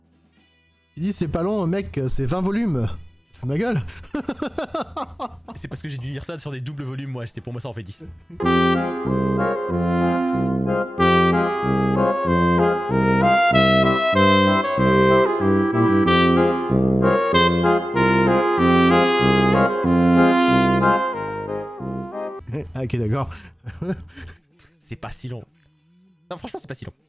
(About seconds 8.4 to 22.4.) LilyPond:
<<
  \new Staff \with { instrumentName = "Trumpet" } { \time 2/4 \key f \minor \tempo 4 = 95 g'8 aes'8 c''8 des''16 c''16 | f'4. r8 | g'8 aes'4 des''8 | c''8 aes'8 bes'8 f''8 |
e''8 e''8 c''8. des''16 | c''8. aes'16 g'8 g'8 | g'8 aes'8 r8 des''8 | c''8 aes'8 bes'8 aes'8 |
g'8 aes'4 des''16 c''16 | f'4. c''8 | \key aes \major bes'8 aes'8 f'8 g'8 | }
  \new Staff \with { instrumentName = "Clarinet" } { \time 2/4 \key f \minor c'8 f'8 aes'8 bes'16 aes'16 | c'4. r8 | r2 | r2 |
r2 | g'8. f'16 e'8 e'8 | c'8 f'8 r8 bes'8 | aes'8 f'8 f'8 f'8 |
c'8 f'4 bes'16 aes'16 | c'4. r8 | \key aes \major r2 | }
  \new Staff \with { instrumentName = "Accordion" } { \time 2/4 \key f \minor r8 <aes c' f'>8 r8 <aes c' f'>8 | r8 <aes c' f'>8 r8 <aes c' f'>8 | r8 <aes c' f'>8 r8 <aes c' f'>8 | r8 <aes c' f'>8 r8 <aes c' f'>8 |
r8 <g c' e'>8 r8 <g c' e'>8 | r8 <g c' e'>8 r8 <g c' e'>8 | r8 <aes c' f'>8 r8 <aes c' f'>8 | r8 <aes c' f'>8 r8 <aes c' f'>8 |
r8 <aes c' f'>8 r8 <aes c' f'>8 | r8 <aes c' f'>8 r8 <aes c' f'>8 | \key aes \major r8 <aes c' ees'>8 r8 <aes c' ees'>8 | }
  \new Staff \with { instrumentName = "Tuba" } { \clef bass \time 2/4 \key f \minor f,4 c,4 | f,4 c,4 | f,4 c,4 | f,4 c,4 |
c,4 g,4 | c,4 g,8 bes,16 g,16 | f,4 c,4 | f,4 c,4 |
f,4 c,4 | f,4 c,4 | \key aes \major aes,,4 c,8 r8 | }
>>